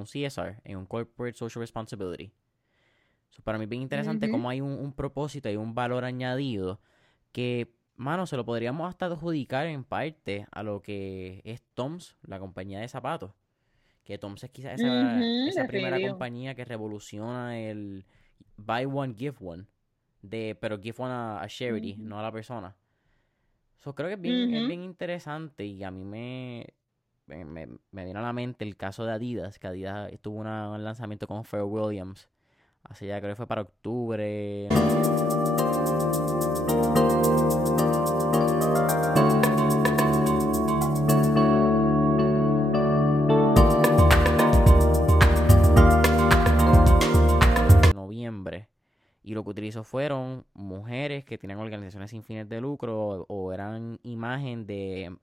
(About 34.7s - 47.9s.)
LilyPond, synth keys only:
\new Staff \with { instrumentName = "Synth keys" } { \time 4/4 \key ees \major \tempo 4 = 109 << { r1 | r2. <g' ees''>16 f''16 <bes' g''>16 f''16~ | f''16 r2. r8. | r1 |
r1 | r1 | } \\ { <ees bes f' g' d''>4 r8 <ees bes f' g' c''>4. r8 <ees bes f' g' bes'>8 | <ees bes f' g' c''>4 r8 <ees bes f' g' d''>4 <ees bes f' g' des'' d''>4 r8 | <d a e' fis' cis''>4 r8 <d a e' fis' cis''>4. r8 <d a e' fis' cis''>8 | <d a e' fis' cis''>4 r8 <d a e' fis' cis''>4 <d a e' fis' d''>4 <d a e' fis' a'>8 |
<ees bes f' g' d''>4 r8 <bes ees' f' g' bes'>4. r8 <ees bes f' g' d''>8 | <ees bes f' g' f''>4 r8 <ees bes f' g' bes' c''>4. r4 | } >> }